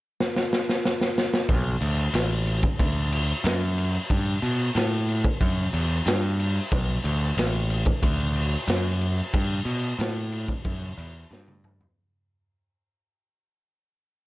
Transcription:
0.20 snare
0.36 snare
0.53 snare
0.69 snare
0.85 snare
1.01 snare
1.18 snare
1.34 snare
1.49 B1, kick, crash
1.81 D2, crash
2.14 A1, snare, crash
2.47 crash
2.63 kick
2.79 D2, kick, crash
3.12 crash
3.44 F#2, snare, crash
3.78 crash
4.10 G2, kick, crash
4.42 B2, crash
4.75 A2, snare, crash
5.09 crash
5.25 kick
5.41 F#2, kick, crash
5.73 E2, crash
6.06 G2, snare, crash
6.40 crash
6.72 B1, kick, crash
7.04 D2, crash
7.37 A1, snare, crash
7.70 crash
7.86 kick
8.03 D2, kick, crash
8.36 crash
8.67 F#2, snare, crash
9.01 crash
9.34 G2, kick, crash
9.65 B2, crash
9.99 A2, snare, crash
10.32 crash
10.48 kick
10.65 F#2, kick, crash
10.97 E2, crash
11.31 G2, snare
11.48 high tom
11.64 mid tom
11.81 floor tom

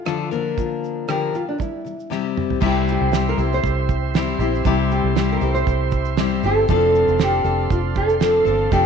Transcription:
Already playing: F4
0.05 D3 F3 D4 F4 A4, cross-stick, shaker
0.31 D3 F3 A#3 D4 A#4, shaker
0.58 F4, kick, shaker
0.84 shaker
1.08 D3 F3 A#3 D4 G4 A#4, cross-stick, shaker
1.34 D3 F3 F4, shaker
1.49 D4
1.58 C3 G3 E4, kick, shaker
1.85 C3 G3, shaker
2.00 shaker
2.10 C3 G3 C4 E4 G4, snare
2.37 mid tom
2.50 floor tom
2.60 C2 C3 G3 C4 E4 G4 C5 E5 C6, kick, crash
2.67 G4
2.88 shaker
2.92 G4
3.01 C2
3.11 G3 C4 E4 G4, snare, shaker
3.29 A#4
3.37 C2 C4 E4 G4, shaker
3.53 C5, shaker
3.63 C2, kick, shaker
3.89 kick, shaker
4.14 G3 C4 E4 G4, snare, shaker
4.39 A#1 C4 E4 G4, shaker
4.55 shaker
4.65 C2 C3 G3 C4 E4 G4, kick, shaker
4.91 G4, shaker
5.04 C2
5.16 G3 C4 E4 G4, snare, shaker
5.32 A#4
5.41 C2 C4 E4 G4, shaker
5.55 C5, shaker
5.67 C2, kick, shaker
5.91 kick, shaker
6.05 shaker
6.17 G3 C4 E4 G4, snare, shaker
6.43 G1 C4 E4 G4 A4, shaker
6.68 F1 F3 C4 D4 A4 D5 F5, kick, shaker
6.95 shaker
7.08 F1, shaker
7.19 F3 C4 D4 A4, snare, shaker
7.23 G4
7.44 F1 C4 D4 A4, shaker
7.70 F1 F4, kick, shaker
7.96 A4, kick, shaker
8.09 shaker
8.20 F3 C4 D4 A4, snare, shaker
8.45 G1 C4 D4 A4, shaker
8.72 F1 F3 C4 D4 G4 A4, kick, shaker

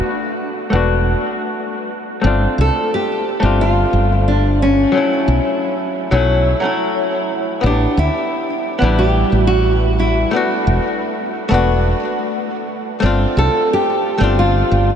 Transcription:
Already playing: A3 B3 D4 F#4
0.70 E1 A3 B3 D4
0.75 F#4
2.21 G1 A3 C4 D4
2.27 F4
2.58 C2 A4
2.94 G4
3.40 G1 A3 C4 D4
3.45 F4
3.61 F4
3.93 G1
4.28 D4
4.62 C#4
4.92 F#3 A3 C#4
4.97 E4
5.28 B1
6.11 B1 F#3 A3 C#4 E4
6.60 F#3 A3 C#4
6.65 E4
7.61 A1 B3 E4
7.66 D4 G4
7.97 D2 E4
8.79 A1 B3 D4 E4
8.84 G3
8.99 G4
9.32 A1
9.47 F#4
10.00 E4
10.31 A3 B3 D4
10.36 F#4
10.67 E1
11.49 E1 A3 B3 D4
11.54 F#4
13.00 G1 A3 C4 D4
13.06 F4
13.37 C2 A4
13.73 G4
14.18 G1 A3 C4 D4
14.24 F4
14.39 F4
14.71 G1

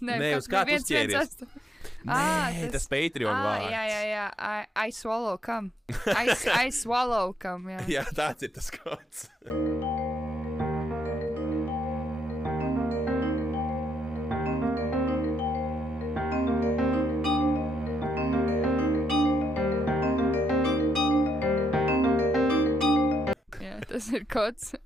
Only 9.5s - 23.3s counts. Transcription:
Already playing: D#2
9.51 D#4 C5
9.66 A#4
9.82 G5
9.98 C5
10.44 A#4
10.59 D#3 G4
10.91 A#3
11.05 A#4 D5
11.21 A#4
11.36 D#4 C5
11.52 A#4
11.68 G5
11.83 C5
12.30 A#4
12.45 D#3 G4
12.60 C4 D#5
12.76 A#3
12.91 A#4 D5
13.07 C4 A#4
13.22 D#4 C5
13.38 A#4
13.54 G5
13.69 C5
14.16 A#4
14.31 D#3 G4
14.46 C4 D#5
14.62 A#3
14.77 A#4 D5
14.92 C4 A#4
15.08 D#4 C5
15.24 A#4
15.39 G5
15.55 C5
16.01 A#4
16.16 D#3 G4
16.31 C4 D#5
16.47 A#3 G4
16.62 A#4 D5
16.78 C4 A#4
16.93 D#4 C5
17.10 A#4
17.24 D4 G5 D#6
17.40 C5
17.56 D#5
17.87 A#4
18.02 D#3 G4
18.17 C4 D#5
18.32 A#3 G4
18.48 A#4 D5
18.64 C4 A#4
18.79 D#4 C5
18.95 A#4
19.10 D4 G5 D#6
19.25 C5
19.41 D#5
19.56 G3 C5
19.72 A#4
19.87 D#3 G4
20.02 C4 D#5
20.18 A#3 G4
20.34 A#4 D5
20.49 C4 A#4
20.64 D#4 C5 D6
20.80 A#4
20.95 D4 G5 D#6
21.11 C5
21.26 D#5
21.42 G3 C5
21.58 A#4
21.73 D#3 G4
21.88 C4 D#5
22.04 A#3 G4
22.19 A#4 D5
22.34 C4 A#4
22.50 D#4 C5 D6
22.66 A#4
22.81 D4 G5 D#6
22.96 C5
23.11 D#5
23.27 G3 C5

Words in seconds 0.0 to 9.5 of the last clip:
Nē, Nē, uz kā tu uzķēries? Ah, Nē, tas Patreon Ah, vārds. jā, jā, jā. I, I swallow come. I, I swallow come. Jā. Jā, tāds ir tas kods.